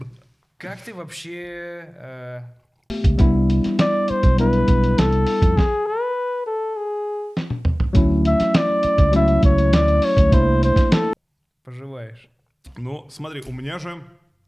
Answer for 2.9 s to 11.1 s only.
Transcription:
Already playing: A3 B3 G4 E5
3.04 C#2, kick, closed hi-hat
3.18 C2 G3 B3 D4 E4, kick, closed hi-hat
3.50 closed hi-hat
3.64 muted fingered electric bass stroke, snare, closed hi-hat
3.79 D5, snare, closed hi-hat
4.08 C5, muted fingered electric bass stroke, closed hi-hat
4.23 B1, kick, closed hi-hat
4.38 G3 B3 D4 E4 B4, closed hi-hat
4.53 closed hi-hat
4.68 B1, kick, closed hi-hat
4.84 closed hi-hat
4.98 C2 A4, snare, closed hi-hat
5.13 closed hi-hat
5.27 open hi-hat
5.42 F2, kick, closed hi-hat
5.57 G#4, kick, snare
5.86 B4
6.46 A4
6.76 G#4
7.37 snare
7.50 high tom
7.65 mid tom
7.80 floor tom
7.93 D2 F#3 A3 C#4 E4, kick, closed hi-hat
8.25 E5, closed hi-hat
8.40 muted fingered electric bass stroke, snare, closed hi-hat
8.54 D5, snare, closed hi-hat
8.83 muted fingered electric bass stroke, closed hi-hat
8.98 C#2, kick, closed hi-hat
9.12 F#3 A3 C#4 E4 E5, closed hi-hat
9.28 closed hi-hat
9.43 C#2 C#5, kick, closed hi-hat
9.58 closed hi-hat
9.73 D2 D5, snare, closed hi-hat
9.88 closed hi-hat
10.02 C#5, open hi-hat
10.17 D2, kick, closed hi-hat
10.30 C2 A3 A#3 D4 E4, kick, closed hi-hat
10.34 C5
10.63 C5, closed hi-hat
10.76 muted fingered electric bass stroke, kick, snare, closed hi-hat
10.92 A4, snare, closed hi-hat

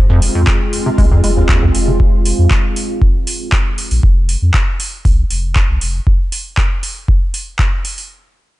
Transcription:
Already playing: F1 G#3 C4 F4
0.10 F2
0.22 open hi-hat
0.35 F2
0.47 kick, clap
0.73 open hi-hat
0.86 C3
0.98 C2 G#3, kick, open hi-hat
1.11 F2
1.24 F1 G#3, open hi-hat
1.37 D#2
1.49 D#2, kick, clap
1.62 C2 F2
1.75 F1, open hi-hat
1.88 C3
2.00 kick
2.25 open hi-hat
2.39 F2
2.51 kick, clap
2.76 open hi-hat
3.02 kick
3.27 open hi-hat
3.52 kick, clap
3.78 open hi-hat
3.91 A#1, open hi-hat
4.03 F1, kick
4.29 open hi-hat
4.42 F2
4.54 kick, clap
4.80 open hi-hat
5.05 C2, kick, open hi-hat
5.30 F1, open hi-hat
5.56 kick, clap
5.69 C2
5.81 F1, open hi-hat
6.07 kick
6.32 open hi-hat
6.57 kick, clap
6.83 open hi-hat
7.08 kick
7.34 open hi-hat
7.59 kick, clap
7.85 open hi-hat
7.98 open hi-hat

